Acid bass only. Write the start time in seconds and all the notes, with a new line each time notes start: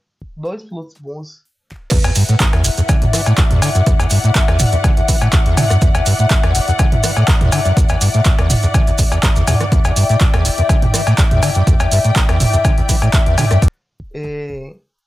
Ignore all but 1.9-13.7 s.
1.91 E2
2.04 E2
2.16 G2
2.29 A2
2.40 E2
2.53 E2
2.65 E1
2.78 E2
2.89 D3
3.02 E2
3.13 E3
3.26 A2
3.38 E2
3.51 E2
3.62 D3
3.75 F#2
3.87 E2
4.00 E2
4.11 G2
4.24 A2
4.35 E2
4.48 E2
4.60 E1
4.73 E2
4.84 D3
4.97 E2
5.08 E3
5.21 A2
5.33 E2
5.46 E2
5.57 D3
5.70 F#2
5.82 E2
5.95 E2
6.06 G2
6.19 A2
6.31 E2
6.44 E2
6.55 E1
6.68 E2
6.79 D3
6.92 E2
7.04 E3
7.17 A2
7.28 E2
7.41 E2
7.52 D3
7.65 F#2
7.77 E2
7.90 E2
8.01 G2
8.14 A2
8.26 E2
8.39 E2
8.50 E1
8.63 E2
8.74 D3
8.87 E2
8.99 E2
9.12 E2
9.23 E2
9.36 E2
9.48 E2
9.61 E3
9.72 E2
9.85 E2
9.96 G2
10.09 A2
10.21 E2
10.34 E2
10.45 E1
10.58 E2
10.70 D3
10.82 E2
10.94 E3
11.07 A2
11.18 E2
11.31 E2
11.43 D3
11.56 F#2
11.67 E2
11.80 E2
11.92 G2
12.04 A2
12.16 E2
12.29 E2
12.40 E1
12.53 E2
12.65 D3
12.78 E2
12.89 E3
13.02 A2
13.13 E2
13.26 E2
13.38 D3
13.51 F#2
13.62 E2